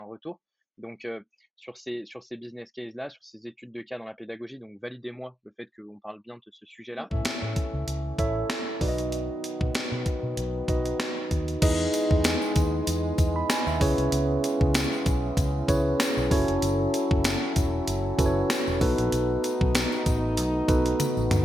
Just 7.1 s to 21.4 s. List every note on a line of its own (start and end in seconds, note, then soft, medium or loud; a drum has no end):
7.10 7.22 A2 medium
7.10 8.77 E3 medium
7.10 8.79 A3 medium
7.10 8.77 C#4 medium
7.10 7.54 E4 medium
7.10 7.54 A4 medium
7.10 7.54 C#5 medium
7.10 7.55 E5 medium
7.10 kick medium
7.25 muted fingered electric bass stroke soft
7.25 snare loud
7.25 closed hi-hat loud
7.42 7.53 A2 medium
7.56 kick medium
7.56 closed hi-hat medium
7.74 7.84 C#2 medium
7.87 8.11 C#2 medium
7.87 closed hi-hat medium
8.18 8.42 A1 medium
8.18 8.81 E4 medium
8.18 8.81 A4 medium
8.18 8.81 C#5 medium
8.18 8.82 E5 medium
8.18 kick medium
8.18 closed hi-hat medium
8.50 snare loud
8.50 closed hi-hat medium
8.81 9.28 B1 medium
8.81 11.45 D#3 medium
8.81 11.45 F#3 medium
8.81 11.45 B3 medium
8.81 9.81 D#4 medium
8.81 9.82 F#4 medium
8.81 9.82 B4 medium
8.81 8.88 D5 medium
8.81 kick loud
8.81 open hi-hat medium
8.88 9.85 D#5 medium
8.98 closed hi-hat soft
9.12 closed hi-hat medium
9.44 closed hi-hat medium
9.61 9.71 B2 medium
9.61 kick medium
9.75 muted fingered electric bass stroke soft
9.75 snare loud
9.75 closed hi-hat medium
9.92 10.02 B2 medium
10.06 kick medium
10.06 closed hi-hat medium
10.23 10.34 B2 medium
10.37 10.61 B1 medium
10.37 closed hi-hat medium
10.68 10.92 B1 medium
10.68 11.38 D#4 medium
10.68 11.38 F#4 medium
10.68 11.38 B4 medium
10.68 11.38 D#5 medium
10.68 kick medium
10.68 closed hi-hat medium
10.85 closed hi-hat soft
11.00 snare loud
11.00 closed hi-hat medium
11.31 11.55 D#2 medium
11.31 kick medium
11.31 closed hi-hat medium
11.48 closed hi-hat medium
11.62 11.86 E2 loud
11.62 13.79 G#3 medium
11.62 16.27 B3 medium
11.62 12.54 D#4 medium
11.62 12.54 E4 medium
11.62 12.54 G#4 medium
11.62 13.79 G#4 medium
11.62 12.54 B4 medium
11.62 13.79 D#5 medium
11.62 12.54 D#5 loud
11.62 kick loud
11.62 closed hi-hat medium
11.62 crash medium
11.62 tambourine soft
11.93 closed hi-hat medium
11.93 tambourine soft
12.11 12.34 E2 medium
12.11 kick loud
12.24 snare loud
12.24 closed hi-hat loud
12.24 tambourine medium
12.42 tambourine soft
12.56 12.79 D#2 loud
12.56 kick medium
12.56 closed hi-hat medium
12.56 tambourine medium
12.87 13.11 E2 loud
12.87 closed hi-hat medium
12.87 tambourine medium
13.18 13.42 E2 medium
13.18 kick medium
13.18 closed hi-hat medium
13.18 tambourine medium
13.36 13.49 B5 medium
13.49 13.66 G#5 medium
13.49 snare loud
13.49 closed hi-hat medium
13.49 tambourine medium
13.67 13.77 D#2 medium
13.67 13.97 E5 medium
13.67 tambourine soft
13.80 13.94 C#2 loud
13.80 16.29 C#3 medium
13.80 16.29 G#3 medium
13.80 14.81 C#4 medium
13.80 14.81 E4 medium
13.80 16.29 E4 medium
13.80 14.82 G#4 medium
13.80 14.82 B4 medium
13.80 14.82 C#5 loud
13.80 kick loud
13.80 open hi-hat medium
13.80 tambourine medium
13.98 14.09 C2 medium
13.98 closed hi-hat medium
14.12 14.36 C#2 loud
14.12 closed hi-hat medium
14.12 tambourine medium
14.44 closed hi-hat medium
14.44 tambourine soft
14.61 14.84 C#2 loud
14.61 kick medium
14.74 snare loud
14.74 closed hi-hat loud
14.74 tambourine medium
14.92 tambourine soft
15.06 15.30 B1 medium
15.06 kick loud
15.06 closed hi-hat medium
15.06 tambourine medium
15.37 15.61 C#2 medium
15.37 kick loud
15.37 closed hi-hat loud
15.37 tambourine medium
15.68 15.92 C#2 medium
15.68 16.29 C#4 medium
15.68 16.30 E4 medium
15.68 16.31 G#4 medium
15.68 16.31 B4 medium
15.68 16.30 C#5 loud
15.68 kick medium
15.68 closed hi-hat medium
15.68 tambourine medium
16.00 snare loud
16.00 closed hi-hat medium
16.00 tambourine medium
16.17 16.28 B1 medium
16.17 tambourine soft
16.31 16.44 F#1 medium
16.31 18.79 F#3 medium
16.31 17.31 C#4 medium
16.31 18.79 C#4 medium
16.31 17.32 E4 medium
16.31 18.79 E4 medium
16.31 17.32 F#4 medium
16.31 18.79 A4 medium
16.31 17.32 A4 medium
16.31 17.32 C#5 loud
16.31 kick loud
16.31 open hi-hat medium
16.31 tambourine medium
16.48 16.59 F1 medium
16.48 closed hi-hat medium
16.62 16.86 F#1 loud
16.62 closed hi-hat medium
16.62 tambourine soft
16.94 closed hi-hat medium
16.94 tambourine soft
17.11 17.34 F#1 medium
17.11 kick loud
17.24 snare loud
17.24 closed hi-hat loud
17.24 tambourine medium
17.56 17.80 E1 loud
17.56 kick medium
17.56 closed hi-hat medium
17.56 tambourine medium
17.88 18.11 F#1 medium
17.88 closed hi-hat loud
17.88 tambourine medium
18.18 18.42 F#1 loud
18.18 18.81 C#4 medium
18.18 18.81 E4 medium
18.18 18.80 F#4 medium
18.18 18.80 A4 medium
18.18 18.26 B4 medium
18.18 kick medium
18.18 closed hi-hat medium
18.18 tambourine soft
18.26 18.85 C#5 loud
18.50 snare loud
18.50 closed hi-hat medium
18.50 tambourine medium
18.67 18.78 E1 medium
18.67 tambourine soft
18.80 18.94 B1 loud
18.80 21.45 A3 medium
18.80 19.81 B3 medium
18.80 21.45 B3 medium
18.80 19.81 D#4 medium
18.80 21.45 D#4 loud
18.80 19.82 F#4 medium
18.80 19.82 A4 medium
18.80 19.82 B4 loud
18.80 kick loud
18.80 open hi-hat medium
18.80 tambourine medium
18.98 19.09 A#1 medium
18.98 closed hi-hat medium
19.12 19.36 B1 loud
19.12 closed hi-hat medium
19.12 tambourine soft
19.44 closed hi-hat medium
19.44 tambourine soft
19.61 19.84 B1 loud
19.61 kick medium
19.75 snare loud
19.75 closed hi-hat loud
19.75 tambourine medium
19.92 tambourine soft
20.06 20.37 A1 medium
20.06 kick loud
20.06 closed hi-hat medium
20.06 tambourine medium
20.37 20.61 B1 loud
20.37 closed hi-hat loud
20.37 tambourine medium
20.68 20.92 B1 loud
20.68 21.38 B3 medium
20.68 21.38 D#4 medium
20.68 21.38 F#4 medium
20.68 21.38 A4 medium
20.68 21.38 B4 medium
20.68 kick medium
20.68 closed hi-hat medium
20.68 tambourine medium
20.86 closed hi-hat soft
21.00 closed hi-hat medium
21.00 high tom medium
21.00 tambourine medium
21.17 21.28 A1 medium
21.17 tambourine soft
21.31 21.44 D2 medium
21.31 closed hi-hat medium
21.31 mid tom loud
21.31 tambourine soft